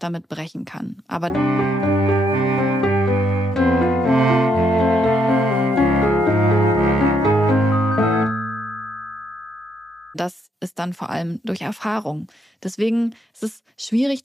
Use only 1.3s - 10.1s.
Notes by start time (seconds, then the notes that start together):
1.34 C3 G3 D4 D5 G5
1.59 G4
1.83 G2 D4
2.08 G4
2.33 C3
2.58 C4
2.83 G2 G4
3.07 B3
3.56 F2 B3 C4 A4 F5
3.81 F4
4.05 C3 A3 C4
4.30 F4
4.54 F2
4.80 C4
5.03 C3 A4
5.28 C4
5.51 G3
5.76 C#2 F3 C#4 D#4 D#5
6.01 G#4 F6
6.25 G#2 D#4
6.51 G#4
6.75 C#2
7.01 C#4
7.24 G#2 D#3 G#4
7.49 C4
7.72 D#6
7.91 G6
7.97 A2 E3 A3 C#4 A4 F#5
8.03 E6
8.13 G#6